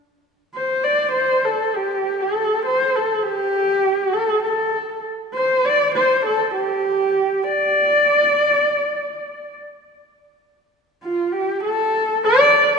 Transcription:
0.55 0.85 C5 medium
0.84 1.12 D5 loud
1.12 1.46 C5 loud
1.45 1.77 A4 medium
1.75 2.22 G4 medium
2.21 2.65 A4 medium
2.66 2.97 C5 medium
2.96 3.25 A4 medium
3.23 4.14 G4 loud
4.13 4.43 A4 medium
4.44 5.00 A4 medium
5.34 5.67 C5 loud
5.65 5.95 D5 loud
5.95 6.22 C5 loud
6.26 6.53 A4 loud
6.55 7.46 G4 medium
7.44 9.54 D5 loud
11.03 11.34 F4 medium
11.32 11.63 G4 medium
11.64 12.19 A4 loud
12.25 12.78 D5 loud

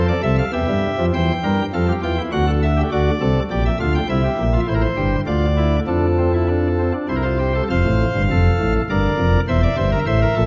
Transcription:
0.00 0.12 F2 medium
0.00 0.12 F3 medium
0.00 0.44 A4 medium
0.08 0.21 D5 medium
0.23 0.41 C2 medium
0.23 0.41 C3 medium
0.23 0.36 E5 medium
0.38 0.51 F5 medium
0.53 0.66 E2 medium
0.53 0.66 E3 medium
0.53 1.05 G4 medium
0.53 1.05 E5 medium
0.68 0.87 G2 medium
0.68 0.87 G3 medium
0.99 1.11 F2 medium
0.99 1.11 F3 medium
1.13 1.32 E2 medium
1.13 1.32 E3 medium
1.13 1.32 C5 medium
1.13 1.65 G5 medium
1.43 1.62 G2 medium
1.43 1.62 G3 medium
1.43 1.62 A#4 medium
1.73 1.92 F2 medium
1.73 1.92 F3 medium
1.73 1.86 A4 medium
1.73 1.92 F5 medium
1.88 2.01 G4 medium
2.03 2.21 E2 medium
2.03 2.21 E3 medium
2.03 2.15 F4 medium
2.03 2.21 G5 medium
2.18 2.30 E4 medium
2.32 2.83 D2 medium
2.32 2.83 D3 medium
2.32 2.45 F#4 medium
2.32 2.50 F#5 medium
2.47 2.65 A4 medium
2.62 2.80 E5 medium
2.77 2.89 G4 medium
2.92 3.10 D2 medium
2.92 3.10 D3 medium
2.92 3.10 F#4 medium
2.92 3.42 D5 medium
3.21 3.39 C2 medium
3.21 3.39 C3 medium
3.21 3.39 A4 medium
3.50 3.69 A#1 medium
3.50 3.69 A#2 medium
3.50 3.69 G4 medium
3.50 3.63 D5 medium
3.65 3.78 E5 medium
3.80 3.98 D2 medium
3.80 3.98 D3 medium
3.80 3.98 F4 medium
3.80 3.92 F5 medium
3.95 4.07 G5 medium
4.09 4.27 C2 medium
4.09 4.27 C3 medium
4.09 4.22 E4 medium
4.09 4.60 E5 medium
4.24 4.42 G4 medium
4.39 4.57 A#1 medium
4.39 4.57 A#2 medium
4.53 4.66 F4 medium
4.68 4.86 A1 medium
4.68 4.86 A2 medium
4.68 4.86 E4 medium
4.68 4.74 C5 medium
4.74 4.81 A#4 medium
4.81 5.20 C5 medium
4.97 5.15 G1 medium
4.97 5.15 G2 medium
4.97 5.15 G4 medium
5.27 5.79 D2 medium
5.27 5.79 D3 medium
5.27 5.46 F4 medium
5.27 5.79 D5 medium
5.57 5.76 E4 medium
5.87 6.92 F2 medium
5.87 6.92 F3 medium
5.87 6.06 D4 medium
5.87 6.92 A4 medium
6.18 6.31 C4 medium
6.34 6.47 E4 medium
6.49 6.67 D4 medium
6.79 6.92 C4 medium
6.94 7.07 D4 medium
7.09 7.61 C2 medium
7.09 7.61 C3 medium
7.09 7.22 E4 medium
7.09 7.15 C5 medium
7.16 7.23 A#4 soft
7.22 7.37 F4 medium
7.22 7.63 C5 medium
7.39 7.53 G4 medium
7.55 7.68 A4 medium
7.70 7.83 F1 medium
7.70 7.83 F2 medium
7.70 8.22 C5 medium
7.70 8.73 F5 medium
7.85 8.04 A1 medium
7.85 8.04 A2 medium
8.15 8.28 G1 medium
8.15 8.28 G2 medium
8.30 8.49 F1 medium
8.30 8.49 F2 medium
8.30 8.81 A4 medium
8.60 8.78 A1 medium
8.60 8.78 A2 medium
8.90 9.08 G1 medium
8.90 9.08 G2 medium
8.90 9.40 A#4 medium
8.90 9.40 D5 medium
9.19 9.37 F1 medium
9.19 9.37 F2 medium
9.48 9.66 E1 medium
9.48 9.66 E2 medium
9.48 9.61 C5 medium
9.48 9.99 E5 medium
9.63 9.75 D5 medium
9.77 9.96 G1 medium
9.77 9.95 G2 medium
9.77 9.90 C5 medium
9.92 10.05 A#4 medium
10.06 10.25 A1 medium
10.06 10.25 A2 medium
10.06 10.19 C5 medium
10.06 10.46 E5 medium
10.22 10.34 A#4 medium
10.36 10.46 A#1 medium
10.36 10.46 A#2 medium
10.36 10.46 A4 medium

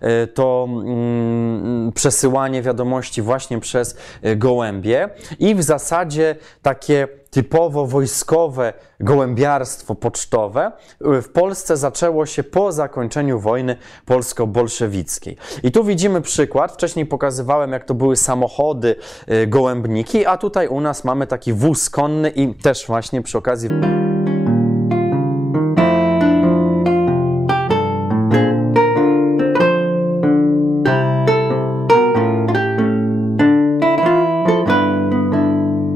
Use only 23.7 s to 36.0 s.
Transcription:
23.70 25.53 D#3 medium
23.70 23.81 G3 soft
23.70 24.25 C#4 soft
23.70 23.82 F4 medium
23.82 25.76 G3 medium
23.82 24.91 F4 soft
24.27 25.75 C#4 soft
24.46 25.11 A#2 medium
24.91 25.77 F4 soft
25.12 25.55 C#3 soft
25.54 25.76 D#3 medium
25.77 27.68 F2 medium
25.77 26.43 F3 soft
25.77 28.31 A3 soft
25.77 26.20 C4 soft
25.77 26.85 E4 medium
26.21 27.49 D4 medium
26.43 28.31 F3 medium
26.86 27.49 F4 medium
27.07 28.10 C3 medium
27.49 27.70 G4 medium
27.69 28.12 G2 medium
27.69 28.34 A4 medium
28.10 28.32 A2 medium
28.31 28.96 A#2 medium
28.31 28.94 D3 soft
28.31 29.39 C4 soft
28.31 28.50 G#4 medium
28.76 29.55 A#4 medium
28.95 30.22 D3 medium
28.95 30.85 F4 soft
29.39 30.87 C4 soft
29.55 29.60 B4 medium
29.60 30.84 F3 medium
29.60 30.87 C5 loud
30.23 30.87 D3 medium
30.86 31.49 C3 medium
30.86 32.13 G3 soft
30.86 31.89 E4 soft
30.86 31.02 G4 medium
31.27 32.12 A4 loud
31.50 31.93 C3 medium
31.90 32.45 A#4 loud
31.94 32.14 B2 medium
32.14 33.40 A2 medium
32.14 32.77 A3 soft
32.14 32.77 C#4 soft
32.14 32.47 F4 soft
32.48 32.54 F4 medium
32.55 33.39 G4 medium
32.78 33.38 A3 medium
32.78 33.38 C#4 soft
33.39 34.02 D3 medium
33.39 34.03 D4 medium
33.82 33.97 E4 medium
33.98 34.67 E4 medium
34.03 34.45 E3 medium
34.03 34.22 F4 medium
34.45 34.67 F3 medium
34.45 34.60 A4 medium
34.66 35.95 G2 medium
34.66 35.31 D3 soft
34.66 35.10 B3 soft
34.66 35.32 E4 soft
34.66 35.95 B4 medium
35.12 35.95 B3 soft
35.32 35.95 D3 medium
35.32 35.95 E4 soft

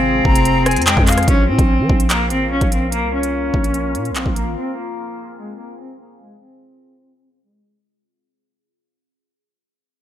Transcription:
0.00 0.21 G#1 loud
0.00 1.22 C3 medium
0.00 1.23 F3 medium
0.00 1.24 G#3 medium
0.00 0.83 C4 medium
0.00 1.24 F4 medium
0.00 1.26 F4 medium
0.00 1.24 G#4 medium
0.00 1.24 C5 medium
0.00 1.24 G#5 medium
0.25 0.78 F1 loud
0.25 0.63 A#5 medium
0.25 kick medium
0.35 closed hi-hat medium
0.45 closed hi-hat medium
0.66 0.86 G#5 medium
0.66 cross-stick medium
0.66 closed hi-hat medium
0.71 closed hi-hat medium
0.76 0.96 F2 medium
0.76 closed hi-hat medium
0.82 closed hi-hat medium
0.87 1.25 G#3 medium
0.87 1.06 G5 medium
0.87 clap loud
0.87 closed hi-hat medium
0.97 1.27 F2 loud
0.97 kick loud
1.07 1.27 F5 medium
1.07 clap medium
1.07 closed hi-hat medium
1.07 open hi-hat medium
1.12 closed hi-hat medium
1.18 cross-stick medium
1.18 closed hi-hat medium
1.23 closed hi-hat soft
1.28 1.50 A#1 loud
1.28 4.53 A#3 medium
1.28 1.46 C#4 medium
1.28 7.81 F4 medium
1.28 4.53 A#4 medium
1.28 7.81 F5 medium
1.28 kick loud
1.28 closed hi-hat medium
1.48 1.58 A#2 loud
1.48 2.07 C4 medium
1.59 1.81 A#1 loud
1.59 kick medium
1.59 closed hi-hat medium
1.79 1.89 F3 medium
1.89 2.32 A#1 loud
1.89 kick medium
2.00 closed hi-hat medium
2.10 2.28 A#3 medium
2.10 clap loud
2.10 closed hi-hat medium
2.30 2.47 G#1 loud
2.30 2.49 C4 medium
2.30 closed hi-hat medium
2.46 2.61 A#1 medium
2.51 2.69 C#4 medium
2.61 3.04 A#1 loud
2.61 kick medium
2.61 closed hi-hat medium
2.72 2.90 C4 medium
2.72 closed hi-hat medium
2.92 3.11 A#3 medium
2.92 closed hi-hat medium
3.02 3.51 C2 loud
3.13 4.12 C#4 medium
3.23 closed hi-hat medium
3.54 3.96 A#1 loud
3.54 kick medium
3.64 closed hi-hat medium
3.74 closed hi-hat medium
3.95 4.12 A#2 loud
3.95 closed hi-hat medium
4.05 closed hi-hat soft
4.10 4.25 A#1 loud
4.15 4.33 C4 medium
4.15 clap loud
4.15 closed hi-hat medium
4.26 4.48 A#1 loud
4.26 kick medium
4.36 4.54 A#3 medium
4.36 closed hi-hat medium
4.46 4.56 G#1 loud
4.57 7.82 C4 medium
4.57 4.75 C4 loud
4.57 7.82 G#4 medium
4.77 5.35 A#3 medium
5.39 5.57 G#3 medium
5.59 5.77 A#3 medium
5.80 5.98 C4 medium
6.00 6.18 A#3 medium
6.21 6.39 G#3 medium
6.42 7.40 C4 medium
7.44 7.83 G#3 medium

